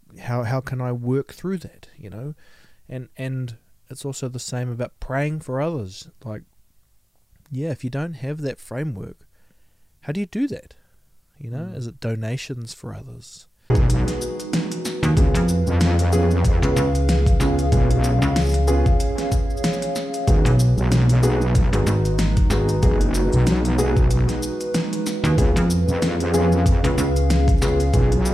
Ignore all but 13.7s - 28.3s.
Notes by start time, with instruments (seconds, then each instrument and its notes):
Already playing: wobble bass B1, analog synth pad G#3 D#4 F#4 B4
13.75 kick, shaker
13.90 closed hi-hat, shaker
14.08 snare, closed hi-hat, shaker
14.22 shaker
14.40 closed hi-hat, shaker
14.53 snare, closed hi-hat, shaker
14.72 closed hi-hat, shaker
14.85 snare, shaker
15.03 fm bass D#2, closed hi-hat, shaker
15.17 wobble bass C#2, grand piano B3 C#4 F4 G#4, analog synth pad C#4 G#4 B4 F5, kick, closed hi-hat, shaker
15.34 fm bass F2, closed hi-hat, shaker
15.49 shaker
15.67 wobble bass F2, shaker
15.81 snare, closed hi-hat, shaker
15.99 closed hi-hat, shaker
16.13 grand piano B3 C#4 F4 G#4, shaker
16.31 shaker
16.45 kick, closed hi-hat, shaker
16.62 fm bass C#2, grand piano B3 C#4 F4 G#4, closed hi-hat, shaker
16.76 fm bass C#2, shaker
16.95 closed hi-hat, shaker
17.09 snare, closed hi-hat, shaker
17.26 kick, closed hi-hat, shaker
17.40 fm bass C#2, grand piano B3 C#4 F4 G#4, snare, shaker
17.59 closed hi-hat, shaker
17.72 wobble bass B1, grand piano B3 C#4 F4 G#4, analog synth pad C#5, kick, closed hi-hat, shaker
17.91 closed hi-hat
18.04 shaker
18.22 fm bass C#2, shaker
18.36 snare, closed hi-hat, shaker
18.39 shaker
18.41 shaker
18.44 shaker
18.47 shaker
18.49 shaker
18.52 closed hi-hat, shaker
18.67 grand piano B3 C#4 F4 G#4, shaker
18.86 kick, shaker
19.00 closed hi-hat, shaker
19.18 snare, closed hi-hat, shaker
19.32 kick, shaker
19.50 shaker
19.57 shaker
19.64 snare, closed hi-hat, shaker
19.73 shaker
19.82 closed hi-hat, shaker
19.96 snare, shaker
20.14 closed hi-hat, shaker
20.26 wobble bass G#1, analog synth pad G#3 D#4 F#4 B4, grand piano B3 D#4 F#4 G#4, kick, closed hi-hat, shaker
20.45 fm bass B1, closed hi-hat, shaker
20.60 shaker
20.77 wobble bass B1, shaker
20.92 snare, closed hi-hat, shaker
21.09 closed hi-hat, shaker
21.23 grand piano B3 D#4 F#4 G#4, shaker
21.42 shaker
21.55 kick, closed hi-hat, shaker
21.73 fm bass G#1, grand piano B3 D#4 F#4 G#4, closed hi-hat, shaker
21.87 fm bass G#1, shaker
22.05 closed hi-hat, shaker
22.19 snare, closed hi-hat, shaker
22.37 kick, closed hi-hat, shaker
22.50 fm bass G#1, grand piano B3 D#4 F#4 G#4, snare, shaker
22.69 closed hi-hat, shaker
22.83 wobble bass F#1, grand piano B3 D#4 F#4 G#4, kick, closed hi-hat, shaker
23.01 closed hi-hat, shaker
23.15 shaker
23.32 wobble bass B1, shaker
23.47 snare, closed hi-hat, shaker
23.65 closed hi-hat
23.78 grand piano B3 D#4 F#4 G#4, shaker
23.97 kick, shaker
24.11 closed hi-hat, shaker
24.29 snare, closed hi-hat, shaker
24.43 shaker
24.61 closed hi-hat, shaker
24.75 snare, closed hi-hat, shaker
24.93 closed hi-hat
25.07 snare, shaker
25.24 fm bass D#2, closed hi-hat, shaker
25.38 wobble bass C#2, grand piano B3 C#4 F4 G#4, analog synth pad C#4 G#4 F5, kick, closed hi-hat, shaker
25.56 fm bass F2, closed hi-hat, shaker
25.70 shaker
25.88 wobble bass F2, shaker
26.02 snare, closed hi-hat, shaker
26.20 closed hi-hat, shaker
26.34 grand piano B3 C#4 F4 G#4, shaker
26.52 shaker
26.66 kick, closed hi-hat, shaker
26.84 fm bass C#2, grand piano B3 C#4 F4 G#4, closed hi-hat, shaker
26.98 fm bass C#2, shaker
27.16 closed hi-hat, shaker
27.30 snare, closed hi-hat, shaker
27.48 kick, closed hi-hat, shaker
27.58 grand piano C#4 F4 G#4, shaker
27.62 fm bass C#2, grand piano B3, snare, shaker
27.80 closed hi-hat, shaker
27.93 wobble bass B1, grand piano B3 C#4 F4 G#4, analog synth pad A#4, kick, closed hi-hat, shaker
28.12 closed hi-hat
28.26 shaker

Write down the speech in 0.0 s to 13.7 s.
how how can I work through that? You know, and and it's also the same about praying for others. Like, yeah, if you don't have that framework, how do you do that? You know, Mm. is it donations for others?